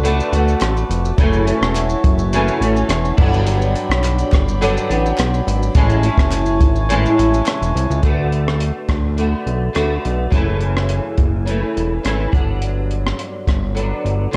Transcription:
Already playing: C#2 F#4 B4 D5 A5
0.04 D3 A3 B3 F#4, closed hi-hat, shaker
0.20 shaker
0.32 D2 A3 B3 F#4, closed hi-hat, shaker
0.48 shaker
0.61 A1, cross-stick, clap, closed hi-hat, shaker
0.77 shaker
0.90 F1, closed hi-hat, shaker
1.05 shaker
1.16 F#1 F#2 C#3 E3 F#4 C#5 E5, kick, closed hi-hat, shaker
1.20 A3 C#4
1.33 shaker
1.46 E3 A3 C#4, closed hi-hat, shaker
1.61 E1, cross-stick, shaker
1.75 clap, closed hi-hat, shaker
1.89 shaker
2.04 F#1, kick, closed hi-hat, shaker
2.18 shaker
2.33 F#2 C#3 E3 A3 C#4, closed hi-hat, shaker
2.48 shaker
2.61 A1 E3 A3 C#4, closed hi-hat, shaker
2.76 shaker
2.89 E1, cross-stick, clap, closed hi-hat, shaker
3.05 shaker
3.17 G1 F#3 B3 D4 D5 G5 B5, kick, crash
3.21 G2 D3
3.33 shaker
3.46 closed hi-hat, shaker
3.61 shaker
3.75 closed hi-hat, shaker
3.89 B1, cross-stick, shaker
4.04 clap, closed hi-hat, shaker
4.18 shaker
4.32 G1, kick, cross-stick, clap, closed hi-hat, shaker
4.48 shaker
4.61 G2 D3 F#3 B3 D4, closed hi-hat, shaker
4.77 shaker
4.89 A1 F#3 B3 D4, closed hi-hat, shaker
5.06 shaker
5.18 B1, cross-stick, clap, closed hi-hat, shaker
5.34 shaker
5.47 G#1, closed hi-hat, shaker
5.63 shaker
5.75 A1 A2 E3 G#3 C#4 E4 C#5 G#5 A5, kick, closed hi-hat, shaker
5.89 shaker
6.03 G#3 C#4 E4, closed hi-hat, shaker
6.17 F#1, kick, cross-stick, shaker
6.31 clap, closed hi-hat, shaker
6.46 shaker
6.61 G#1, kick, closed hi-hat, shaker
6.76 shaker
6.89 A2 E3 G#3 C#4 E4, closed hi-hat, shaker
7.06 shaker
7.17 A1 C#4 E4, closed hi-hat, shaker
7.21 G#3
7.34 shaker
7.46 cross-stick, clap, closed hi-hat, shaker
7.61 E1, shaker
7.75 C2, closed hi-hat, shaker
7.90 C#2, shaker
8.03 D2 D3 A3 B3, kick, closed hi-hat
8.08 F#4
8.32 closed hi-hat
8.48 cross-stick
8.60 closed hi-hat
8.89 D2, kick, cross-stick, closed hi-hat
9.17 D3 A3 B3 F#4, closed hi-hat
9.46 B1, closed hi-hat
9.73 D2 D3 A3 B3 F#4, cross-stick, closed hi-hat
10.05 B1, closed hi-hat
10.30 F#1 F#2 C#3 E3, kick, closed hi-hat
10.35 A3 E4
10.61 closed hi-hat
10.77 cross-stick
10.89 closed hi-hat
11.18 F#1, kick, closed hi-hat
11.46 C#3 E3 A3 E4, closed hi-hat
11.77 E1, closed hi-hat
12.03 G#1 C#3 E3 A3 E4, cross-stick, closed hi-hat
12.32 G1 F#3 B3 D4, kick, closed hi-hat
12.36 G2 D3
12.62 closed hi-hat
12.91 closed hi-hat
13.06 cross-stick
13.19 closed hi-hat
13.47 G1, kick, cross-stick, closed hi-hat
13.74 D3 F#3 B3 D4, closed hi-hat
14.05 G1, closed hi-hat
14.31 D3 F#3

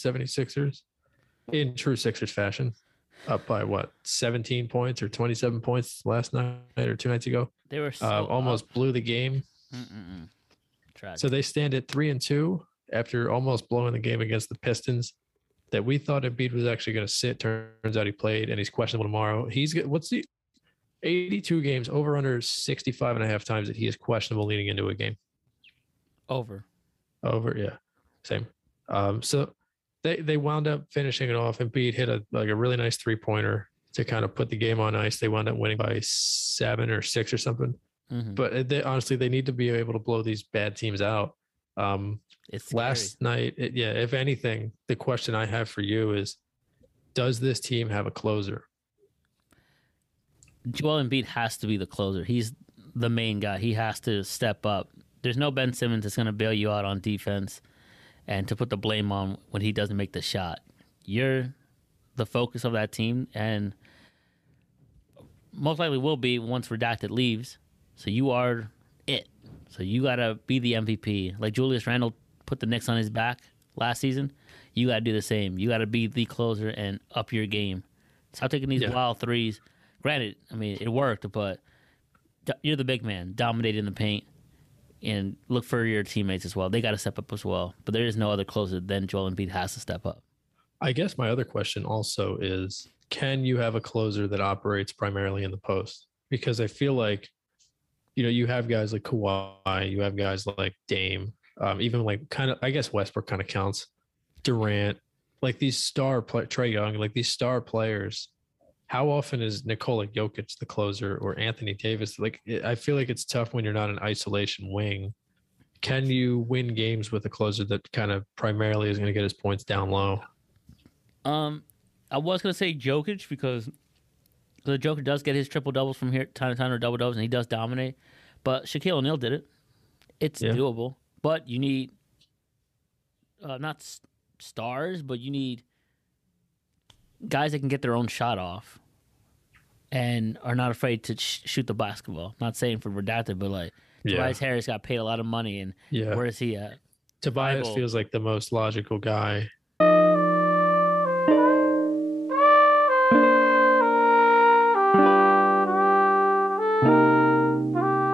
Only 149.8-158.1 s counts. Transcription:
Already playing: F3 D#4 A4 D#5
150.15 D5
151.05 C5
151.28 D#4 A4 D5
151.37 C5
152.31 D5
152.89 C5
153.11 A#3 D4
153.23 C5
153.81 A#4
154.75 G4
154.94 G3
154.99 D4
155.03 F4 B4
155.66 G4
156.48 G4
156.58 A4
156.82 C3 A#3 D#4
156.88 G4 A#4
157.75 F4
157.82 G4

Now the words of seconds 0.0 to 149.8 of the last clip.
76ers, in true Sixers fashion, up by what, 17 points or 27 points last night or two nights ago. They were so Uh, almost blew the game. So they stand at three and two after almost blowing the game against the Pistons. That we thought Embiid was actually going to sit. Turns out he played and he's questionable tomorrow. He's what's the 82 games over under 65 and a half times that he is questionable leading into a game. Over. Over, yeah, same. Um, so they they wound up finishing it off. And Embiid hit a like a really nice three pointer to kind of put the game on ice. They wound up winning by seven or six or something. hmm But they, honestly, they need to be able to blow these bad teams out. Um, It's scary. last night, it, yeah. If anything, the question I have for you is, does this team have a closer? Joel Embiid has to be the closer. He's the main guy. He has to step up. There's no Ben Simmons that's going to bail you out on defense and to put the blame on when he doesn't make the shot. You're the focus of that team and most likely will be once Redacted leaves. So you are it. So you got to be the MVP. Like Julius Randle put the Knicks on his back last season. You got to do the same. You got to be the closer and up your game. Stop taking these Yeah. wild threes. Granted, I mean, it worked, but you're the big man, dominating the paint, and look for your teammates as well. They got to step up as well. But there is no other closer than Joel Embiid has to step up. I guess my other question also is can you have a closer that operates primarily in the post? Because I feel like, you know, you have guys like Kawhi, you have guys like Dame, um, even like kind of, I guess Westbrook kind of counts, Durant, like these star play, Trae Young, like these star players. How often is Nikola Jokic the closer or Anthony Davis? Like, I feel like it's tough when you're not an isolation wing. Can you win games with a closer that kind of primarily is going to get his points down low? Um, I was gonna say Jokic because the Joker does get his triple doubles from here time to time or double doubles, and he does dominate. But Shaquille O'Neal did it. It's Yeah. doable, but you need uh, not s- stars, but you need guys that can get their own shot off and are not afraid to sh- shoot the basketball. Not saying for redacted, but like Yeah. Tobias Harris got paid a lot of money, and Yeah. where is he at? Tobias Thybulle. feels like the most logical guy.